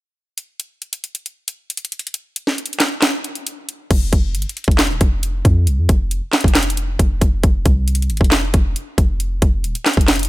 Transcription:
0.38 closed hi-hat
0.60 closed hi-hat
0.82 closed hi-hat
0.93 closed hi-hat
1.04 closed hi-hat
1.15 closed hi-hat
1.26 closed hi-hat
1.48 closed hi-hat
1.70 closed hi-hat
1.77 closed hi-hat
1.85 closed hi-hat
1.92 closed hi-hat
1.99 closed hi-hat
2.07 closed hi-hat
2.14 closed hi-hat
2.36 closed hi-hat
2.47 snare
2.58 closed hi-hat
2.66 closed hi-hat
2.73 closed hi-hat
2.80 snare, clap, closed hi-hat
3.02 snare, clap, closed hi-hat
3.24 closed hi-hat
3.35 closed hi-hat
3.47 closed hi-hat
3.69 closed hi-hat
3.91 F1, kick, closed hi-hat, crash
4.13 F1, kick, closed hi-hat
4.35 G1, closed hi-hat
4.42 closed hi-hat
4.49 closed hi-hat
4.57 closed hi-hat
4.64 F1, kick, closed hi-hat
4.71 closed hi-hat
4.78 snare, clap, closed hi-hat
4.90 D#1
5.01 F1, kick, closed hi-hat
5.23 closed hi-hat
5.45 F2, kick, closed hi-hat
5.67 C2, closed hi-hat
5.78 F2
5.89 F1, kick, closed hi-hat
6.11 closed hi-hat
6.33 snare, clap, closed hi-hat
6.41 F1, kick, closed hi-hat
6.48 closed hi-hat
6.55 snare, clap, closed hi-hat
6.63 closed hi-hat
6.70 closed hi-hat
6.77 closed hi-hat
6.99 F1, kick, closed hi-hat
7.21 F1, kick, closed hi-hat
7.43 F1, kick, closed hi-hat
7.66 C2, kick, closed hi-hat
7.88 closed hi-hat
7.95 closed hi-hat
8.02 closed hi-hat
8.10 G#1, closed hi-hat
8.17 F1, kick, closed hi-hat
8.24 closed hi-hat
8.31 snare, clap, closed hi-hat
8.54 F1, kick, closed hi-hat
8.76 closed hi-hat
8.98 F1, kick, closed hi-hat
9.20 closed hi-hat
9.42 F1, kick, closed hi-hat
9.64 D#1, closed hi-hat
9.75 closed hi-hat
9.86 snare, clap, closed hi-hat
9.94 F1, kick, closed hi-hat
10.01 closed hi-hat
10.08 snare, clap, closed hi-hat
10.14 closed hi-hat
10.16 closed hi-hat
10.19 closed hi-hat
10.23 closed hi-hat
10.25 closed hi-hat

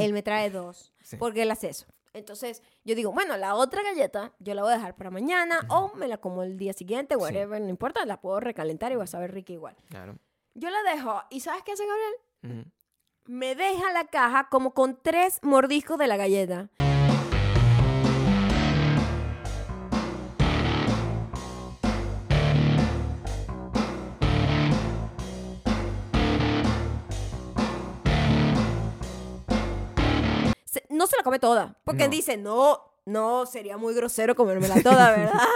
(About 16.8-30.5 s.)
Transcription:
Already playing: C#2 C#3
17.08 muted picked electric bass stroke, muted distorted electric guitar stroke, snare, open hi-hat
17.32 G1 G2, kick
17.55 A#1 A#2, kick, open hi-hat
17.79 C2 C3, kick
18.04 snare, open hi-hat
18.25 G1 G2
18.49 D1 D2 A2 D3, kick, crash
18.73 D2 A2 D3
18.97 D1, snare, open hi-hat
19.44 G1, open hi-hat
19.69 B1
19.92 B1, snare, open hi-hat
20.39 D1 D2 A2 D3, kick, open hi-hat
20.63 D2 A2 D3
20.86 A1, snare, open hi-hat
21.33 B1, open hi-hat
21.83 G1, snare, open hi-hat
22.31 D1 D2 A2 D3, kick, open hi-hat
22.54 D2 A2 D3
22.77 D1, snare, open hi-hat
23.25 G1, open hi-hat
23.49 B1
23.73 B1, snare, open hi-hat
24.22 D1 D2 A2 D3, kick, open hi-hat
24.46 D2 A2 D3
24.69 A1, snare, open hi-hat
25.18 B1, open hi-hat
25.66 G1, snare, open hi-hat
26.14 D1 D2 A2 D3, kick, open hi-hat
26.39 D2 A2 D3
26.62 D1, snare, open hi-hat
27.09 G1, open hi-hat
27.32 B1
27.56 B1, snare, open hi-hat
28.05 D1 D2 A2 D3, kick, open hi-hat
28.29 D2 A2 D3
28.53 A1, snare, open hi-hat
29.01 B1, open hi-hat
29.48 G1, snare, open hi-hat
29.97 D1 D2 A2 D3, kick, open hi-hat
30.23 D2 A2 D3
30.45 D1, snare, open hi-hat

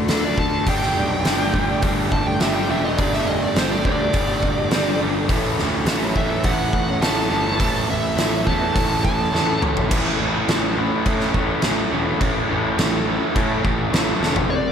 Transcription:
Already playing: D3 A3 D4 F#4
0.08 D2 D3 A3 D4 A4, snare, open hi-hat
0.23 D5, muted steel-string acoustic guitar stroke
0.38 D2 D3 A3 D4 A5, kick
0.66 G1 G2 D3 G3 A3 D4 G4 G5, kick, open hi-hat
0.81 muted steel-string acoustic guitar stroke, snare
0.96 B1 G3 A3 D4 G4
1.24 G1 G2 D3 G3 A3 D4 G4, muted steel-string acoustic guitar stroke, snare, open hi-hat
1.39 G3 A3 D4 G4
1.53 G1 G2 D3 G3 A3 D4 G4, kick
1.68 G3 A3 D4 G4
1.82 G1 G2 D3 G3 A3 D4 G4, muted steel-string acoustic guitar stroke, kick, open hi-hat
2.12 G1 A5, kick
2.26 G3 A3 D4 G4 G5
2.40 G1 G2 D3 G3 A3 D4 G4 E5, snare, open hi-hat
2.55 G5, muted steel-string acoustic guitar stroke
2.68 E1 G2 D3 G3 A3 D4 G4 E5
2.85 D#5
2.98 G1 G2 D3 G3 A3 D4 G4 D5, kick, open hi-hat
3.13 E5, muted steel-string acoustic guitar stroke, snare
3.26 G1 G3 A3 D4 G4 D#5
3.44 D5
3.56 G1 G2 D3 G3 A3 D4 G4 C5, snare, open hi-hat
3.70 G3 A3 D4 G4 D5
3.85 D2 G2 D3 G3 A3 D4 G4 D5, kick
4.00 G3 A3 D4 G4
4.13 G1 G2 D3 G3 A3 D4 G4, muted steel-string acoustic guitar stroke, kick, open hi-hat
4.43 G1, kick
4.58 G3 A3 D4 G4
4.71 G1 G2 D3 G3 A3 D4 G4, snare, open hi-hat
4.87 muted steel-string acoustic guitar stroke
5.00 G1 G2 D3 G3 A3 D4 G4
5.29 A1 A2 E3 A3 C#4 E4, kick, open hi-hat
5.44 muted steel-string acoustic guitar stroke
5.58 D2 E3 B3 C#4 E4, snare
5.86 A1 A2 E3 A3 C#4 E4, muted steel-string acoustic guitar stroke, snare, open hi-hat
6.01 E3 B3 C#4 E4
6.15 A1 A2 E3 A3 C#4 E4 E5, kick
6.30 E3 B3 C#4 E4
6.43 A1 A2 E3 A3 C#4 E4 F#5, muted steel-string acoustic guitar stroke, kick, open hi-hat
6.73 A1, kick
6.88 E3 B3 C#4 E4
7.00 A1 A2 E3 A3 C#4 E4 A5, snare, open hi-hat
7.17 muted steel-string acoustic guitar stroke
7.29 G1 A2 E3 A3 C#4 E4
7.58 A1 A2 E3 A3 C#4 E4, kick, open hi-hat
7.74 muted steel-string acoustic guitar stroke
7.87 A1 E3 B3 C#4 E4 E5
8.16 A1 A2 E3 A3 C#4 E4, muted steel-string acoustic guitar stroke, snare, open hi-hat
8.31 E3 B3 C#4 E4
8.45 E2 A2 E3 A3 C#4 E4 A5, kick
8.60 E3 B3 C#4 E4
8.74 A1 A2 E3 A3 C#4 E4, muted steel-string acoustic guitar stroke, kick, open hi-hat
9.04 A1 A5, kick
9.19 E3 B3 C#4 E4
9.32 A1 A2 E3 A3 C#4 E4, snare
9.48 muted steel-string acoustic guitar stroke
9.61 A1 A2 E3 A3 C#4 E4, mid tom
9.77 floor tom
9.89 A1 A2 E3 A3 C#4 E4, kick, crash
10.18 A1 A2 E3 A3 C#4 E4
10.47 A1 A2 E3 A3 C#4 E4, snare, crash
10.77 A2 E3 A3 C#4 E4
11.06 A2 E3 A3 C#4 E4, kick, crash
11.20 snare
11.34 A1 A2 E3 A3 C#4 E4, kick
11.62 A1 A2 E3 A3 C#4 E4, snare, crash
11.91 E1 A2 E3 A3 C#4 E4
12.19 A1 A2 E3 A3 C#4 E4, kick, crash
12.49 A1 A2 E3 A3 C#4 E4
12.78 A1 A2 E3 A3 C#4 E4, snare, crash
13.06 A2 E3 A3 C#4 E4
13.34 A2 E3 A3 C#4 E4, kick, crash
13.63 A1 A2 E3 A3 C#4 E4, kick
13.92 A1 A2 E3 A3 C#4 E4, snare, crash
14.20 E1 A2 E3 A3 C#4 E4, snare
14.36 floor tom
14.48 C3 G3 C4 D5

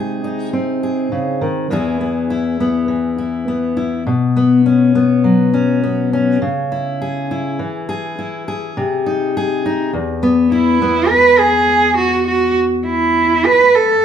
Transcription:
Already playing: C3 G#3 D#4 G#4
0.24 D#4
0.53 C4
0.83 G#4
1.12 C#3
1.41 D#3
1.70 E2 E3 B3 E4 G#4
2.01 B3
2.30 E4
2.60 B3
2.88 E3
3.18 E4
3.48 B3
3.77 E4
4.07 B2
4.37 B3
4.66 C#4
4.95 B3
5.24 F#3
5.54 C#4
5.84 B3
6.13 C#4
6.42 C#3
6.72 E4
7.02 G#4
7.31 E4
7.59 E3
7.89 G#4
8.19 E4
8.48 G#4
8.77 C3
9.06 D#4
9.37 G#4
9.66 D#4
9.93 E2
10.23 B3
10.52 E4
10.82 B3
11.10 B4
11.39 G#4
11.97 F#4
12.28 F#4
12.87 E4
13.45 B4
13.75 A4

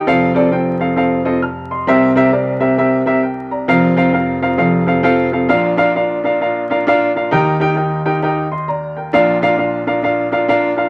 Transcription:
0.07 F1 F2 C4 F4 A4 F5
0.34 C4 F4 A4 D5
0.51 C4 F4 A4 G5
0.80 C4 F4 A4 F5
0.96 C4 F4 A4 F5
1.25 C4 F4 A4 D#5
1.42 A5 F6
1.71 D#5 C6
1.87 C2 C3 C4 G4 A#4 E5
2.15 C4 G4 A#4 E5
2.32 C4 G4 A#4 D5
2.60 C4 G4 A#4 E5
2.78 C4 G4 A#4 E5
3.06 C4 G4 A#4 E5
3.23 A#4 G5
3.51 D5 A#5
3.68 F1 F2 C4 F4 A#4 F5
3.96 C4 F4 A#4 F5
4.13 C4 F4 A#4 F5
4.42 C4 F4 A#4 F5
4.58 F1 F2 C4 F4 A4 F5
4.86 C4 F4 A4 F5
5.03 C4 F4 A4 F5
5.32 C4 F4 A4 F5
5.49 A#1 A#2 D4 F4 A#4 F5
5.77 D4 F4 A#4 F5
5.95 D4 F4 A#4 F5
6.24 D4 F4 A#4 F5
6.41 D4 F4 A#4 F5
6.70 D4 F4 A#4 F5
6.87 D4 F4 A#4 F5
7.15 D4 F4 A#4 F5
7.31 D#2 D#3 D#4 G4 A#4 G5
7.60 D#4 G4 A#4 G5
7.76 D#4 G4 A#4 G5
8.05 D#4 G4 A#4 G5
8.23 D#4 G4 A#4 G5
8.52 D#5 C6
8.68 D5 A#5
8.97 A#4 G5
9.13 A#1 A#2 D4 F4 A#4 F5
9.42 D4 F4 A#4 F5
9.57 D4 F4 A#4 F5
9.87 D4 F4 A#4 F5
10.03 D4 F4 A#4 F5
10.32 D4 F4 A#4 F5
10.48 D4 F4 A#4 F5
10.76 D4 F4 A#4 F5

